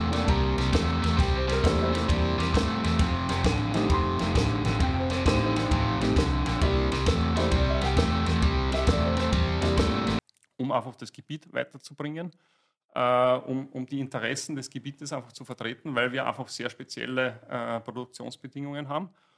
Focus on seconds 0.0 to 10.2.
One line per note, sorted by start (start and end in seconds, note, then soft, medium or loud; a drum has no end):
0.00 0.23 E2 medium
0.11 0.26 C3 medium
0.11 0.70 G3 medium
0.11 0.27 A3 medium
0.11 0.70 A#3 medium
0.11 0.70 D4 medium
0.11 0.70 G4 medium
0.11 snare soft
0.11 ride medium
0.25 0.54 C2 medium
0.25 0.55 C3 medium
0.25 0.55 G3 loud
0.25 0.28 A5 medium
0.25 kick medium
0.25 ride medium
0.29 1.17 A#5 loud
0.57 0.71 C2 medium
0.57 0.71 C3 medium
0.57 0.72 G3 medium
0.57 snare soft
0.57 ride medium
0.72 1.00 E2 medium
0.72 1.00 C3 medium
0.72 1.00 A3 medium
0.72 kick medium
0.72 snare loud
0.72 ride medium
1.02 1.17 E2 loud
1.02 1.15 C3 medium
1.02 1.17 A3 medium
1.02 snare soft
1.02 ride medium
1.17 1.59 C2 medium
1.17 1.44 C3 medium
1.17 1.45 G3 medium
1.17 1.34 G5 medium
1.17 kick medium
1.17 ride medium
1.21 snare soft
1.36 1.50 C5 medium
1.47 1.61 C3 medium
1.47 1.62 G3 medium
1.47 snare soft
1.47 ride medium
1.52 1.65 A#4 medium
1.62 2.04 E2 medium
1.62 1.90 C3 medium
1.62 1.90 G3 medium
1.62 1.90 A3 medium
1.62 1.91 A#3 medium
1.62 1.90 D4 medium
1.62 1.81 E4 medium
1.62 kick medium
1.62 snare loud
1.62 ride medium
1.67 1.80 C5 medium
1.82 3.13 E4 medium
1.82 3.13 C5 medium
1.92 2.07 C3 medium
1.92 2.07 A3 medium
1.92 ride medium
1.97 snare soft
2.08 2.36 E2 medium
2.08 2.36 C3 medium
2.08 2.35 G3 medium
2.08 2.36 G3 medium
2.08 2.36 A#3 medium
2.08 2.36 D4 medium
2.08 2.36 G4 medium
2.08 kick medium
2.08 ride medium
2.38 2.52 E2 medium
2.38 2.53 C3 medium
2.38 2.53 G3 medium
2.38 ride medium
2.42 snare soft
2.54 2.81 G2 medium
2.54 2.81 C3 medium
2.54 2.81 A3 medium
2.54 kick medium
2.54 snare loud
2.54 ride medium
2.84 2.98 E2 loud
2.84 2.98 C3 medium
2.84 2.99 A3 medium
2.84 snare soft
2.84 ride medium
2.99 3.26 F1 medium
2.99 3.27 F2 medium
2.99 3.27 C3 loud
2.99 kick medium
2.99 snare soft
2.99 ride medium
3.29 3.43 F1 medium
3.29 3.43 F2 medium
3.29 3.44 C3 medium
3.29 snare soft
3.29 ride medium
3.44 3.85 A1 medium
3.44 3.72 F2 medium
3.44 3.72 D3 medium
3.44 kick medium
3.44 snare loud
3.44 ride medium
3.74 3.88 F2 medium
3.74 3.89 D3 medium
3.74 4.17 G3 medium
3.74 4.17 A3 medium
3.74 4.17 C4 medium
3.74 4.17 D#4 medium
3.74 snare soft
3.74 ride medium
3.89 4.17 F1 medium
3.89 4.17 F2 medium
3.89 4.17 C3 medium
3.89 3.92 B5 medium
3.89 kick medium
3.89 ride medium
3.94 4.80 C6 loud
4.19 4.34 F1 medium
4.19 4.34 F2 medium
4.19 4.35 C3 medium
4.19 4.77 G3 medium
4.19 4.77 A3 medium
4.19 4.77 C4 medium
4.19 4.78 D#4 medium
4.19 snare soft
4.19 ride medium
4.35 4.62 A1 medium
4.35 4.63 F2 medium
4.35 4.63 D3 loud
4.35 kick medium
4.35 snare medium
4.35 ride medium
4.65 4.79 A1 loud
4.65 4.80 F2 medium
4.65 4.80 D3 medium
4.65 snare soft
4.65 ride soft
4.80 5.21 F1 medium
4.80 5.08 F2 medium
4.80 5.08 C3 loud
4.80 4.97 G5 medium
4.80 kick medium
4.80 ride medium
4.99 5.12 C5 medium
5.10 5.25 F2 medium
5.10 5.25 C3 medium
5.10 snare soft
5.10 ride medium
5.14 5.27 C5 medium
5.25 5.66 A1 medium
5.25 5.53 F2 medium
5.25 5.53 D3 medium
5.25 5.52 G3 medium
5.25 5.53 A3 medium
5.25 5.53 C4 medium
5.25 5.42 D#4 medium
5.25 5.42 C5 medium
5.25 kick medium
5.25 snare loud
5.25 ride medium
5.43 6.00 D#4 medium
5.43 6.74 C5 medium
5.56 5.70 F2 medium
5.56 5.70 D3 medium
5.56 snare soft
5.56 ride medium
5.71 5.98 A1 loud
5.71 5.98 F2 medium
5.71 5.98 C3 medium
5.71 kick medium
5.71 ride medium
6.01 6.15 A1 medium
6.01 6.15 F2 medium
6.01 6.15 C3 medium
6.01 6.15 G3 medium
6.01 6.15 A3 medium
6.01 6.16 C4 medium
6.01 6.16 D#4 medium
6.01 snare soft
6.01 ride medium
6.16 6.43 C2 medium
6.16 6.44 F2 medium
6.16 6.44 D3 loud
6.16 kick medium
6.16 snare loud
6.16 ride medium
6.46 6.61 A#1 loud
6.46 6.60 F2 medium
6.46 6.61 D3 medium
6.46 snare soft
6.46 ride medium
6.61 6.88 C2 medium
6.61 6.89 C3 medium
6.61 6.89 G3 medium
6.61 6.89 G3 loud
6.61 6.88 A#3 medium
6.61 6.89 D4 medium
6.61 6.89 E4 medium
6.61 kick medium
6.61 ride medium
6.92 7.06 C2 medium
6.92 7.05 C3 medium
6.92 7.06 G3 medium
6.92 snare soft
6.92 ride medium
7.06 7.47 E2 medium
7.06 7.33 C3 medium
7.06 7.34 A3 medium
7.06 kick medium
7.06 snare loud
7.06 ride medium
7.35 7.50 C3 medium
7.35 7.51 G3 medium
7.35 7.51 A3 medium
7.35 7.51 A#3 medium
7.35 7.51 D4 medium
7.35 7.51 E4 medium
7.35 snare soft
7.35 ride medium
7.40 7.53 C5 medium
7.51 7.79 C2 medium
7.51 7.78 C3 medium
7.51 7.79 G3 medium
7.51 kick medium
7.51 ride medium
7.56 7.69 D5 medium
7.70 7.83 E5 medium
7.80 7.96 C2 medium
7.80 7.95 C3 medium
7.80 7.96 G3 medium
7.80 7.84 F#5 medium
7.80 snare soft
7.80 ride medium
7.85 8.72 G5 loud
7.96 8.24 E2 medium
7.96 8.24 C3 medium
7.96 8.24 A3 loud
7.96 kick medium
7.96 snare loud
7.96 ride medium
8.26 8.41 E2 loud
8.26 8.41 C3 medium
8.26 8.41 A3 medium
8.26 snare soft
8.26 ride medium
8.42 8.82 C2 medium
8.42 8.69 C3 medium
8.42 8.70 G3 loud
8.42 kick medium
8.42 ride medium
8.72 8.86 C3 medium
8.72 8.86 G3 medium
8.72 8.88 E5 medium
8.72 snare soft
8.72 ride medium
8.87 9.28 E2 medium
8.87 9.14 C3 medium
8.87 9.15 A3 medium
8.87 9.04 D5 medium
8.87 kick medium
8.87 snare loud
8.87 ride medium
9.05 9.18 C5 medium
9.17 9.31 C3 medium
9.17 9.32 A3 medium
9.17 10.19 C5 medium
9.17 snare soft
9.17 ride soft
9.32 9.59 E2 medium
9.32 9.60 C3 medium
9.32 9.60 G3 loud
9.32 kick loud
9.32 ride medium
9.61 9.76 E2 medium
9.61 9.76 C3 medium
9.61 10.19 G3 medium
9.61 9.76 G3 medium
9.61 10.19 A#3 medium
9.61 10.19 D4 medium
9.61 10.19 E4 medium
9.61 snare soft
9.61 ride medium
9.77 10.05 G2 medium
9.77 10.04 C3 medium
9.77 10.05 A3 medium
9.77 kick medium
9.77 snare loud
9.77 ride medium
10.07 10.19 A1 loud
10.07 10.19 C3 medium
10.07 10.19 A3 medium
10.07 snare soft
10.07 ride medium